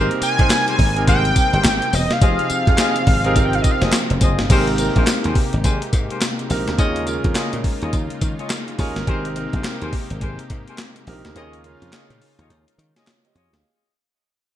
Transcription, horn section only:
Already playing: G4 G#4 A#4 C5
0.39 G4 G#4 A#4 C5
0.67 G4 G#4 A#4 C5
1.07 G4 G#4 A#4 C5
1.53 G4 G#4 A#4 C5
2.21 F4 G#4 C5 D#5
2.78 F4 G#4 C5 D#5
3.25 F4 G#4 C5 D#5
3.82 F4 G#4 C5 D#5
4.21 F4 G#4 C5 D#5
4.50 G4 G#4 A#4 C5
4.96 G4 G#4 A#4 C5
5.25 G4 G#4 A#4 C5
5.64 G4 G#4 A#4 C5
6.10 G4 G#4 A#4 C5
6.78 F4 G#4 C#5 D#5
7.36 F4 G#4 C#5 D#5
7.81 F4 G#4 C#5 D#5
8.39 F4 G#4 C#5 D#5
8.79 F4 G#4 C#5 D#5
9.07 G4 G#4 A#4 C5
9.53 G4 G#4 A#4 C5
9.82 G4 G#4 A#4 C5
10.22 G4 G#4 A#4 C5
10.68 G4 G#4 A#4 C5
11.36 F4 G#4 C#5 D#5
11.93 F4 G#4 C#5 D#5
12.39 F4 G#4 C#5 D#5
12.96 F4 G#4 C#5 D#5
13.35 F4 G#4 C#5 D#5

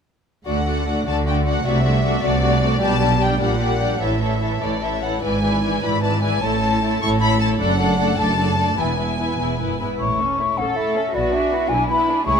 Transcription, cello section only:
0.46 D3
1.06 D3
1.65 C3
2.23 C3
2.81 B2
3.40 A#2
4.00 A2
4.62 A2
5.23 G#2
5.83 G#2
6.43 A2
7.01 A2
7.59 F#2
8.18 F#2
8.78 E2
9.39 E2
9.60 F#2
9.81 G#2
10.58 A4
11.15 F#4
11.71 E4
12.27 G#4

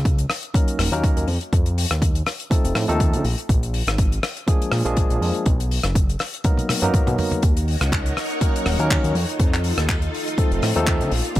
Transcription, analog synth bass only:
Already playing: C#2
0.79 D#1
0.92 D#2
1.17 D#2
1.28 F2
1.53 F2
1.91 D#2
2.64 F1
2.75 A2
2.89 D#2
3.14 D3
3.25 A#1
3.49 A#1
3.87 G#1
4.72 A#2
4.85 A#1
5.10 A#1
5.21 F2
5.46 B1
5.84 F#1
6.82 F#2
7.07 B2
7.43 D#2
7.81 C#2
8.66 D#1
8.79 D#2
9.04 D#2
9.15 F2
9.39 F2
9.78 D#2
10.51 F1
10.63 A2
10.76 D#2
11.00 D3
11.11 A#1
11.36 A#1

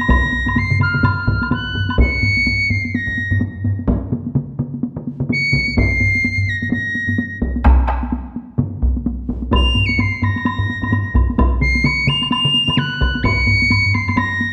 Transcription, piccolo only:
Already playing: A#6
0.58 C7
0.82 F6
1.53 F#6
2.00 C#7
2.70 C7
2.95 A#6
5.32 C#7
5.78 C7
6.49 A#6
6.72 A#6
9.55 F7
9.86 C#7
10.01 C7
10.24 A#6
11.61 C7
11.85 C#7
12.08 F7
12.31 F7
12.78 F#6
13.23 C#7
13.94 C7
14.18 A#6

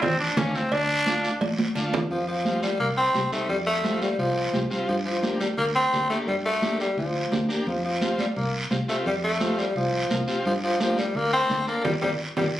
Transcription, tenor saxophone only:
2.11 F3
2.27 F3
2.62 G3
2.80 A#3
2.97 C4
3.32 A3
3.49 G3
3.67 A3
4.02 G3
4.19 F3
4.88 F3
5.05 F3
5.40 G3
5.58 A#3
5.75 C4
6.10 A3
6.28 G3
6.46 A3
6.80 G3
6.98 F3
7.67 F3
7.85 F3
8.20 G3
8.37 A#3
8.89 A3
9.07 G3
9.24 A3
9.59 G3
9.76 F3
10.46 F3
10.64 F3
10.81 F3
10.99 G3
11.16 A#3
11.33 C4
11.68 A#3
11.84 G3
12.02 G3
12.37 G3

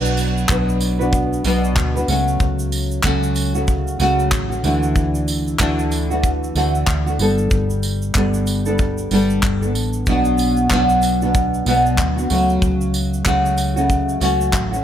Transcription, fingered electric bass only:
Already playing: B1
0.49 B1
1.44 B1
1.76 D2
2.08 C#2
2.40 C#2
3.04 C#2
4.00 C#2
4.32 A1
4.64 D2
5.59 D2
6.55 D2
6.87 D2
7.19 G1
7.51 G1
8.15 G1
9.11 G1
9.43 G1
9.75 A1
10.07 B1
10.71 B1
11.66 B1
11.98 D2
12.30 C#2
12.62 C#2
13.26 C#2
14.21 C#2
14.53 A1

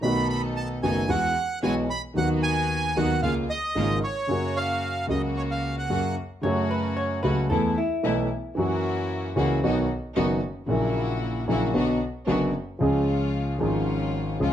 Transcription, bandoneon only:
0.03 B5
0.30 B5
0.56 A5
0.83 G#5
1.10 F#5
1.63 G#5
1.90 B5
2.17 F#5
2.43 G#5
2.96 F#5
3.22 F5
3.50 D#5
4.03 C#5
4.57 F5
5.10 D#5
5.37 C#5
5.51 F5
5.78 F#5

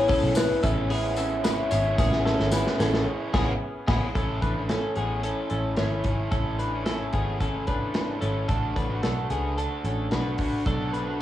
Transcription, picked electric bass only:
Already playing: A1
0.23 B1
0.64 A1
1.72 G#1
1.98 A1
2.40 G#1
2.80 A1
3.34 A1
3.88 A1
4.15 A1
4.42 A1
4.97 A1
5.51 A1
5.78 G#1
6.05 G#1
6.32 A1
7.14 G#1
8.22 G#1
8.49 A1
8.76 A1
9.04 B1
9.30 C#2
9.84 A1
10.12 B1
10.39 A1
10.66 B1

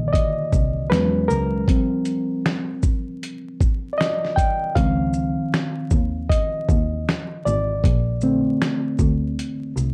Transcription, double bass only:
0.53 C2
0.91 E2
1.30 C#2
4.76 C#2
5.91 D#2
6.69 D#2
7.46 G#1
7.84 A#1
8.99 D2
9.76 C2

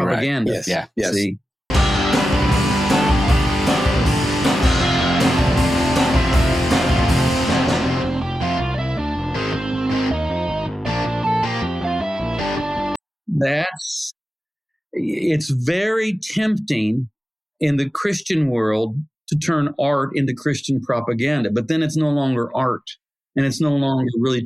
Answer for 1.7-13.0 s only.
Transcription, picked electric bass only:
1.76 G1
1.95 G1
2.14 G1
2.52 G1
2.70 G1
2.88 G1
3.09 G1
3.29 G1
3.67 G1
3.86 G1
4.05 G1
4.23 G1
4.42 G1
4.63 F1
4.79 F1
4.99 F1
5.19 F1
5.57 F1
5.74 F1
5.94 F1
6.14 F1
6.33 F1
6.69 F1
6.89 F1
7.08 F1
7.27 F1
7.47 F1
7.65 F1
7.84 F1
8.02 F1
8.21 F1
8.41 F2
8.59 C2
8.77 C2
8.96 D2
9.15 F1
9.35 G#1
9.54 G#1
9.74 G#1
9.92 G#1
10.11 D#2
10.30 F2
10.48 G#1
10.66 G#1
10.85 A#1
11.05 A#1
11.24 A#1
11.43 A#2
11.62 F2
11.81 F2
12.00 G2
12.20 A#1
12.39 G1
12.58 G1
12.76 G1

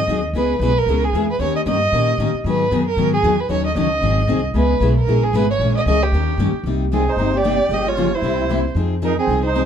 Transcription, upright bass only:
0.08 D#2
0.33 C#2
0.59 B1
0.86 C#2
1.13 E2
1.39 D#2
1.66 G2
1.92 A#2
2.18 A2
2.33 muted upright bass stroke
2.44 G#2
2.71 F#2
2.96 G#2
3.23 E2
3.49 D#2
3.75 C#2
4.01 G#1
4.27 C2
4.54 C#2
4.80 B1
5.06 A#1
5.33 G#1
5.59 A#1
5.86 C#2
6.12 D#2
6.38 G2
6.53 muted upright bass stroke
6.64 C2
7.16 G1
7.69 G1
8.22 C2
8.75 F2
9.27 C2

